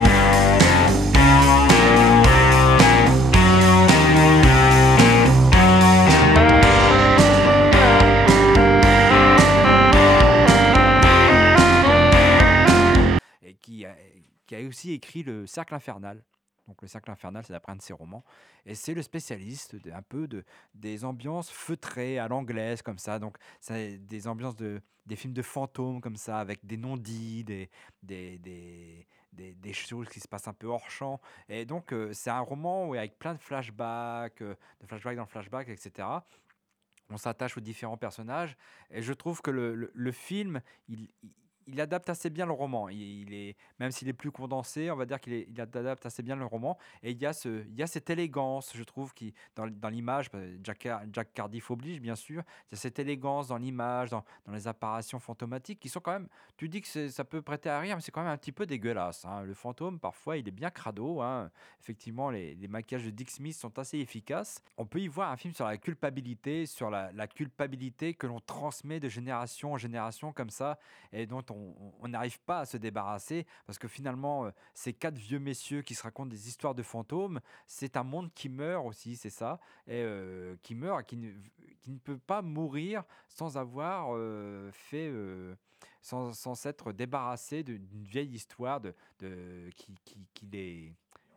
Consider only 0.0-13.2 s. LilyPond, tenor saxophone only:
\new Staff \with { instrumentName = "Tenor saxophone" } { \time 4/4 \key g \minor \tempo 4 = 109 r1 | r1 | r2. r8 bes8~ | bes8 c'8 d'8 d'8 bes4 g8 bes8~ |
bes8 c'8 d'8 c'8 d'4 bes8 c'8~ | c'8 ees'8 f'8 d'4 ees'8 f'8 r8 | }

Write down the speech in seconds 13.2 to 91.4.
et qui a aussi écrit Le Cercle Infernal. Donc le cercle infernal, c'est d'après un de ses romans. Et c'est le spécialiste de- un peu de, des ambiances feutrées à l'anglaise, comme ça. Donc c'est des ambiances de des films de fantômes, comme ça, avec des non-dits, des, des, des, choses qui se passent un peu hors champ. Et donc euh, c'est un roman où, avec plein de flashbacks, euh, de flashbacks dans le flashback, etc. On s'attache aux différents personnages. Et je trouve que le, le- film, il, il- il adapte assez bien le roman. Il, il est, même s'il est plus condensé, on va dire qu'il il adapte assez bien le roman. Et il y a, ce, il y a cette élégance, je trouve, qui, dans, l'image, bah, Jack, Car- Jack Cardiff oblige, bien sûr. Il y a cette élégance dans l'image, dans, les apparitions fantomatiques, qui sont quand même. Tu dis que ça peut prêter à rire, mais c'est quand même un petit peu dégueulasse. hein. Le fantôme, parfois, il est bien crado. hein. Effectivement, les, les maquillages de Dick Smith sont assez efficaces. On peut y voir un film sur la culpabilité, sur la, la culpabilité que l'on transmet de génération en génération comme ça, et dont on- on n'arrive pas à se débarrasser, parce que finalement, euh, ces quatre vieux messieurs qui se racontent des histoires de fantômes, c'est un monde qui meurt aussi, c'est ça, et euh, qui meurt, et qui ne, peut pas mourir sans avoir euh, fait, sans, s'être débarrassé d'une vieille histoire de, qui, les,